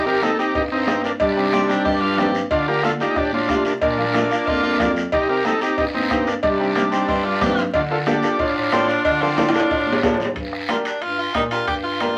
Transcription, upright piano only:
0.05 0.11 C4 medium
0.05 0.12 D#4 medium
0.05 0.12 G4 medium
0.22 0.28 C4 medium
0.22 0.28 D#4 medium
0.22 0.28 G4 medium
0.38 0.56 C4 medium
0.38 0.56 D#4 medium
0.38 0.56 G4 medium
0.88 1.05 C4 medium
0.88 1.05 D#4 medium
0.88 1.05 G4 medium
1.36 1.42 C4 medium
1.36 1.42 D#4 medium
1.36 1.43 G4 medium
1.52 1.58 C4 medium
1.52 1.59 D#4 medium
1.52 1.59 G4 medium
1.69 1.86 C4 medium
1.69 1.87 D#4 medium
1.69 1.87 G4 medium
2.18 2.35 C4 medium
2.18 2.35 D#4 medium
2.18 2.36 G4 medium
2.67 2.73 A3 medium
2.67 2.73 D4 medium
2.67 2.73 F4 medium
2.83 2.89 A3 medium
2.83 2.89 D4 medium
2.83 2.90 F4 medium
3.00 3.17 A3 medium
3.00 3.17 D4 medium
3.00 3.18 F4 medium
3.49 3.66 A3 medium
3.49 3.66 D4 medium
3.49 3.67 F4 medium
3.98 4.03 A#3 medium
3.98 4.04 D4 medium
3.98 4.04 F4 medium
4.14 4.20 A#3 medium
4.14 4.20 D4 medium
4.14 4.20 F4 medium
4.30 4.48 A#3 medium
4.30 4.48 D4 medium
4.30 4.48 F4 medium
4.80 4.97 A#3 medium
4.80 4.97 D4 medium
4.80 4.97 F4 medium
5.29 5.35 C4 medium
5.29 5.35 D#4 medium
5.29 5.35 G4 medium
5.45 5.51 C4 medium
5.45 5.51 D#4 medium
5.45 5.51 G4 medium
5.61 5.78 C4 medium
5.61 5.79 D#4 medium
5.61 5.79 G4 medium
6.10 6.27 C4 medium
6.10 6.28 D#4 medium
6.10 6.28 G4 medium
6.59 6.65 C4 medium
6.59 6.65 D#4 medium
6.59 6.65 G4 medium
6.76 6.81 C4 medium
6.76 6.82 D#4 medium
6.76 6.82 G4 medium
6.91 7.09 C4 medium
6.91 7.09 D#4 medium
6.91 7.09 G4 medium
7.41 7.58 C4 medium
7.41 7.58 D#4 medium
7.41 7.59 G4 medium
7.90 7.96 D4 medium
7.90 7.96 F4 medium
7.90 7.96 A4 medium
8.06 8.12 D4 medium
8.06 8.12 F4 medium
8.06 8.13 A4 medium
8.23 8.40 D4 medium
8.23 8.40 F4 medium
8.23 8.40 A4 medium
8.72 8.89 D4 medium
8.72 8.89 F4 medium
8.72 8.90 A4 medium
9.21 9.27 D4 medium
9.21 9.27 F4 medium
9.21 9.27 A4 medium
9.37 9.43 D4 medium
9.37 9.43 F4 medium
9.37 9.44 A4 loud
9.54 9.71 D4 medium
9.54 9.71 F4 medium
9.54 9.72 A4 medium
10.03 10.21 D4 medium
10.03 10.21 F4 medium
10.03 10.21 A4 medium
10.69 10.92 D4 medium
10.69 10.92 G4 medium
10.69 10.92 A#4 medium
11.35 11.41 D4 medium
11.35 11.41 G4 medium
11.35 11.41 A#4 medium
11.51 11.68 D4 medium
11.51 11.69 G4 medium
11.51 11.69 A#4 medium
12.00 12.18 D4 medium
12.00 12.18 G4 medium
12.00 12.18 A#4 medium

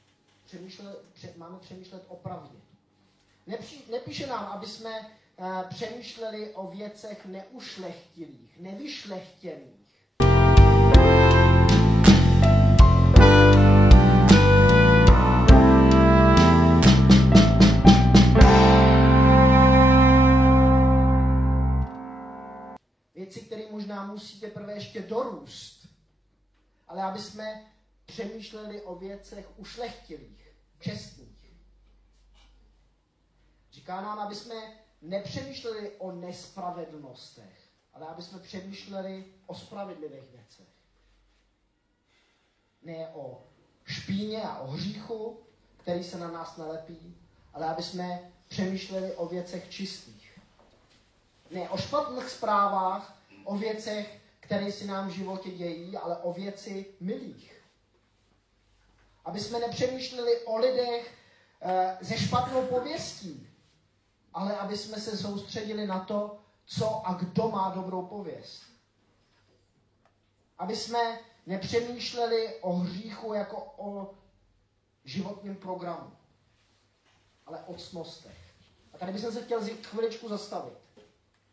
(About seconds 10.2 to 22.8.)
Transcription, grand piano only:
10.20 10.90 C3 medium
10.20 10.94 A#3 medium
10.20 10.90 C4 medium
10.20 10.92 E4 medium
10.20 10.95 G4 medium
10.20 10.95 A#4 medium
10.92 13.12 F3 medium
10.92 13.11 C4 medium
10.92 13.11 E4 medium
10.96 13.13 G4 medium
10.96 11.03 G#4 medium
11.04 13.17 A4 medium
12.42 12.77 E5 medium
12.80 13.14 C6 medium
13.14 14.25 G2 medium
13.14 15.44 B3 medium
13.14 15.45 D4 medium
13.14 15.46 F4 medium
13.18 15.46 G4 medium
13.18 15.47 A4 medium
15.46 16.80 C3 medium
15.46 18.34 A3 medium
15.46 18.37 C4 medium
15.46 18.37 E4 medium
15.52 18.38 G4 medium
15.52 18.39 A4 medium
17.32 17.81 E5 medium
17.85 18.37 G5 medium
18.35 21.76 A3 medium
18.35 21.79 C4 medium
18.41 21.82 C2 medium
18.41 21.82 E4 medium
18.41 21.85 G4 medium
18.48 21.88 A4 loud

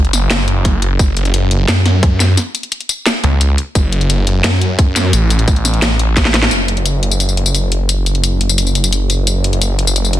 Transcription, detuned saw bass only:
0.00 0.98 F#1 loud
0.99 1.50 F#1 loud
1.51 1.67 F#1 loud
1.68 2.02 F#2 loud
2.03 2.19 F#2 loud
2.20 2.36 F#2 loud
3.24 3.57 C#2 loud
3.75 4.26 F#1 loud
4.27 4.43 F#1 loud
4.44 4.77 F#2 loud
4.79 4.95 F#2 loud
4.96 5.12 F#2 loud
5.13 6.50 A1 loud
6.51 10.20 F#1 medium

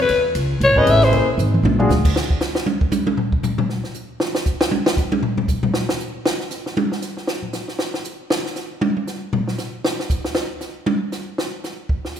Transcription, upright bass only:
0.09 0.34 E2 medium
0.35 0.60 C#2 medium
0.60 0.69 B1 medium
0.69 0.77 A1 medium
0.78 0.86 G#1 medium
0.87 1.11 A1 loud
1.12 1.37 A#1 medium
1.38 1.63 G#1 medium
1.63 1.88 A#1 loud
1.89 2.14 D2 medium

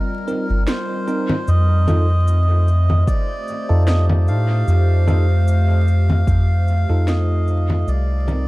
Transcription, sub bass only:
0.49 0.66 G1 medium
1.48 3.04 F2 loud
3.70 4.29 F2 loud
4.28 4.64 A2 medium
4.68 6.24 F2 loud
6.27 6.85 F2 medium
6.89 7.84 F2 medium
7.87 8.48 C2 loud

